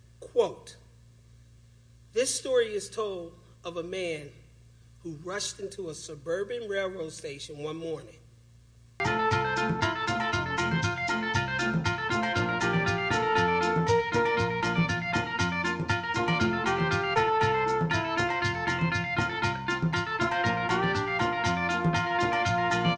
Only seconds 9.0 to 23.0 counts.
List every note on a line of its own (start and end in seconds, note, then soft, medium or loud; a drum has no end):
9.00 9.28 F1 medium
9.05 9.22 C4 soft
9.05 9.16 F4 medium
9.05 9.81 A4 loud
9.05 muted nylon-string guitar stroke soft
9.05 low conga medium
9.05 low agogo medium
9.05 shekere medium
9.10 9.23 A3 soft
9.19 9.28 A4 medium
9.31 10.29 C2 medium
9.31 9.41 F4 medium
9.31 low agogo medium
9.31 shekere medium
9.44 9.53 C5 medium
9.56 9.74 A3 soft
9.56 9.73 C4 soft
9.56 9.72 F4 medium
9.56 9.66 F4 medium
9.56 shekere medium
9.69 high conga medium
9.82 9.93 E4 medium
9.82 9.91 F4 medium
9.82 low agogo medium
9.82 shekere loud
9.95 10.04 A4 medium
10.07 10.24 C4 soft
10.07 10.16 F4 medium
10.07 10.55 F4 medium
10.07 10.23 F4 medium
10.07 low conga medium
10.07 shekere medium
10.12 10.25 A3 soft
10.20 10.29 A4 medium
10.20 low agogo medium
10.33 10.57 F1 medium
10.33 10.42 F4 medium
10.33 shekere medium
10.46 10.54 A4 medium
10.58 11.31 F1 medium
10.58 10.75 C4 soft
10.58 10.67 F4 medium
10.58 10.74 F4 medium
10.58 low agogo medium
10.58 shekere medium
10.63 10.76 A3 soft
10.71 10.80 C5 medium
10.71 high conga medium
10.83 10.93 F4 medium
10.83 shekere loud
10.98 11.06 F5 medium
11.08 11.26 A3 soft
11.08 11.25 C4 soft
11.08 11.24 F4 medium
11.08 11.19 F4 medium
11.08 low agogo medium
11.08 shekere medium
11.23 11.31 A4 medium
11.34 12.32 C2 loud
11.34 11.44 F4 medium
11.34 low agogo medium
11.34 shekere loud
11.48 11.56 C5 medium
11.59 11.77 A3 soft
11.59 11.76 C4 medium
11.59 11.68 F4 medium
11.59 11.75 F4 medium
11.59 shekere medium
11.74 high conga medium
11.85 11.94 F4 medium
11.85 low agogo medium
11.85 shekere loud
11.98 12.07 A4 medium
12.10 12.27 A3 soft
12.10 12.26 C4 medium
12.10 12.19 F4 medium
12.10 12.26 F4 soft
12.10 12.58 F4 medium
12.10 low conga medium
12.10 shekere medium
12.23 12.31 C5 medium
12.23 low agogo medium
12.35 12.59 A#1 medium
12.35 12.51 F3 medium
12.35 12.51 A#3 medium
12.35 12.52 D4 medium
12.35 12.44 F4 medium
12.35 12.52 F4 medium
12.35 shekere medium
12.49 12.57 A#4 medium
12.61 13.33 A#1 medium
12.61 12.78 A#3 soft
12.61 12.77 D4 soft
12.61 12.70 F4 medium
12.61 12.77 F4 medium
12.61 13.09 G4 medium
12.61 low agogo medium
12.61 shekere medium
12.73 12.82 D5 medium
12.73 high conga medium
12.86 12.95 F4 medium
12.86 shekere loud
12.98 13.07 F5 medium
13.10 13.28 A#3 soft
13.10 13.27 D4 soft
13.10 13.20 F4 medium
13.10 13.27 F4 medium
13.10 13.84 A4 loud
13.10 low conga medium
13.10 low agogo medium
13.10 shekere medium
13.22 13.32 A#4 medium
13.35 14.34 F2 medium
13.35 13.45 F4 medium
13.35 low agogo medium
13.35 shekere loud
13.48 13.57 D5 medium
13.61 13.78 D4 soft
13.61 13.70 F4 medium
13.61 13.78 F4 medium
13.61 shekere medium
13.65 13.79 A#3 soft
13.76 high conga medium
13.87 14.00 A#4 loud
13.87 low agogo medium
13.87 shekere loud
13.99 14.08 A#4 medium
14.12 14.29 D4 soft
14.12 14.21 F4 medium
14.12 14.28 F4 medium
14.12 14.61 A#4 loud
14.12 low conga medium
14.12 shekere medium
14.16 14.30 A#3 soft
14.25 14.34 D5 medium
14.25 low agogo medium
14.37 14.61 A#1 medium
14.37 14.46 F4 medium
14.37 shekere medium
14.50 14.59 A#4 medium
14.63 15.35 A#1 medium
14.63 14.80 A#3 soft
14.63 14.79 D4 soft
14.63 14.72 F4 medium
14.63 14.78 F4 medium
14.63 low agogo medium
14.63 shekere medium
14.75 14.84 D5 medium
14.75 high conga medium
14.89 14.98 F4 medium
14.89 shekere medium
15.02 15.10 F5 medium
15.13 15.30 A#3 soft
15.13 15.29 D4 medium
15.13 15.29 F4 medium
15.13 15.22 F4 medium
15.13 low conga medium
15.13 low agogo medium
15.13 shekere medium
15.27 15.35 A#4 medium
15.39 16.37 F2 medium
15.39 15.48 F4 medium
15.39 low agogo medium
15.39 shekere medium
15.52 15.61 D5 medium
15.63 15.81 A#3 soft
15.63 15.80 D4 soft
15.63 15.79 F4 medium
15.63 15.73 F4 medium
15.63 shekere medium
15.80 high conga medium
15.89 15.98 F4 medium
15.89 low agogo medium
15.89 shekere loud
16.03 16.12 A#4 medium
16.14 16.31 A#3 soft
16.14 16.31 D4 soft
16.14 16.30 F4 medium
16.14 16.24 F4 medium
16.14 16.63 F4 medium
16.14 low conga medium
16.14 shekere medium
16.28 16.37 D5 medium
16.28 high conga medium
16.28 low agogo medium
16.39 16.63 F1 medium
16.39 16.55 A3 medium
16.39 16.56 C4 medium
16.39 16.49 F4 medium
16.39 16.56 F4 medium
16.39 shekere medium
16.53 16.62 A4 medium
16.64 17.38 F1 medium
16.64 16.81 C4 soft
16.64 16.80 F4 medium
16.64 16.74 F4 medium
16.64 17.13 G4 loud
16.64 low agogo medium
16.64 shekere medium
16.78 16.87 C5 medium
16.78 high conga medium
16.91 17.00 F4 medium
16.91 shekere medium
17.03 17.12 F5 medium
17.16 17.33 C4 soft
17.16 17.31 F4 medium
17.16 17.25 F4 medium
17.16 17.88 A4 loud
17.16 low conga medium
17.16 low agogo medium
17.16 shekere medium
17.28 17.37 A4 medium
17.41 18.38 C2 loud
17.41 17.50 F4 medium
17.41 low agogo medium
17.41 shekere medium
17.54 17.63 C5 medium
17.66 17.83 C4 soft
17.66 17.81 F4 soft
17.66 shekere medium
17.81 high conga medium
17.91 18.20 E4 medium
17.91 18.00 F4 medium
17.91 low agogo medium
17.91 shekere medium
18.05 18.13 A4 medium
18.16 18.32 F4 medium
18.16 18.26 F4 medium
18.16 18.68 F4 medium
18.16 low conga medium
18.16 shekere medium
18.29 18.38 C5 medium
18.29 low agogo medium
18.42 18.65 F1 medium
18.42 18.51 F4 medium
18.42 shekere medium
18.55 18.64 A4 medium
18.67 19.39 F1 medium
18.67 18.76 F4 medium
18.67 18.83 F4 medium
18.67 low agogo medium
18.67 shekere medium
18.71 18.84 C4 soft
18.79 18.88 C5 medium
18.79 high conga medium
18.92 19.01 F4 medium
18.92 shekere medium
19.04 19.13 F5 medium
19.17 19.26 F4 medium
19.17 19.33 F4 medium
19.17 low conga medium
19.17 low agogo medium
19.17 shekere medium
19.21 19.35 C4 soft
19.29 19.38 A4 medium
19.42 20.40 C2 medium
19.42 19.51 F4 medium
19.42 low agogo medium
19.42 shekere medium
19.55 muted clean electric guitar stroke medium
19.68 19.85 C4 soft
19.68 19.77 F4 medium
19.68 19.84 F4 medium
19.68 shekere medium
19.82 high conga medium
19.93 20.02 F4 medium
19.93 low agogo medium
19.93 shekere medium
20.07 20.15 A4 medium
20.19 20.36 C4 soft
20.19 20.34 F4 medium
20.19 20.28 F4 medium
20.19 20.67 F4 loud
20.19 low conga medium
20.19 shekere medium
20.31 20.40 C5 medium
20.31 low agogo medium
20.44 20.67 A#1 loud
20.44 20.60 F3 medium
20.44 20.60 A#3 medium
20.44 20.60 D4 medium
20.44 20.61 F4 medium
20.44 20.53 A#4 medium
20.44 shekere medium
20.57 20.65 A#4 medium
20.69 21.41 A#1 medium
20.69 20.86 D4 medium
20.69 20.78 F4 medium
20.69 20.85 F4 medium
20.69 21.21 G4 loud
20.69 low agogo medium
20.69 shekere medium
20.73 20.86 A#3 soft
20.83 20.91 D5 medium
20.83 high conga medium
20.95 21.03 D4 medium
20.95 shekere medium
21.08 21.16 F5 medium
21.19 21.36 A#3 soft
21.19 21.36 D4 soft
21.19 21.28 F4 medium
21.19 21.44 F4 medium
21.19 21.35 F4 medium
21.19 low conga medium
21.19 low agogo medium
21.19 shekere medium
21.32 21.41 A#4 medium
21.44 22.42 F2 medium
21.44 21.53 F4 medium
21.44 22.97 F4 loud
21.44 low agogo medium
21.44 shekere medium
21.57 21.66 D5 medium
21.69 21.86 D4 soft
21.69 21.78 F4 medium
21.69 21.85 F4 medium
21.69 shekere medium
21.73 21.87 A#3 soft
21.84 high conga medium
21.94 22.03 F4 medium
21.94 low agogo medium
21.94 shekere medium
22.07 22.16 A#4 medium
22.19 22.37 D4 medium
22.19 22.28 F4 medium
22.19 22.36 F4 medium
22.19 low conga medium
22.19 shekere medium
22.24 22.37 A#3 soft
22.32 22.41 D5 medium
22.32 low agogo medium
22.45 22.69 A#1 medium
22.45 22.54 F4 medium
22.45 shekere medium
22.58 22.67 A#4 medium
22.70 22.97 A#1 loud
22.70 22.87 A#3 soft
22.70 22.87 D4 medium
22.70 22.86 F4 medium
22.70 22.80 F4 medium
22.70 low agogo medium
22.70 shekere medium
22.85 22.93 D5 medium
22.85 high conga medium